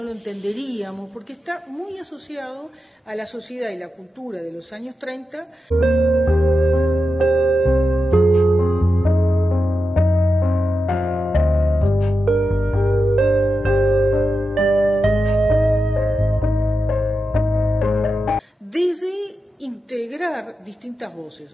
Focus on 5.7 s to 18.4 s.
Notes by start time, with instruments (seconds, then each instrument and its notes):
Already playing: fingered electric bass D#2, grand piano D#3 A#3 C4, soft synth lead A#4
5.81 grand piano A#3, soft synth lead C5
6.27 fingered electric bass D#2, grand piano G4
6.73 grand piano C4
7.20 grand piano G4, soft synth lead C5
7.65 fingered electric bass C2, grand piano C4
8.12 fingered electric bass F2, grand piano F3, soft synth lead G#4
8.59 grand piano C4
8.81 fingered electric bass F2
9.04 fingered electric bass F2, grand piano D#4
9.51 grand piano C4
9.96 fingered electric bass F2, grand piano D#4
10.42 grand piano C4
10.88 grand piano F3 F5
11.34 fingered electric bass D2, grand piano C4 D#5
11.80 fingered electric bass G1, grand piano G3
12.27 grand piano D4, soft synth lead A#4
12.50 fingered electric bass G1
12.73 fingered electric bass G1, grand piano G4
13.18 grand piano D4, soft synth lead C5
13.64 fingered electric bass G1, grand piano G4, soft synth lead C5
14.13 grand piano D4
14.57 grand piano G3, soft synth lead D5
15.04 fingered electric bass G#1, grand piano G#3, soft synth lead D#5
15.49 fingered electric bass G#1, grand piano D#4
15.96 grand piano C5
16.18 fingered electric bass G#1
16.41 fingered electric bass G#1, grand piano D#4
16.89 grand piano C5
17.34 fingered electric bass G#1, grand piano D#4
17.81 grand piano G#3 C5
18.04 grand piano D#5
18.27 grand piano D#4 G5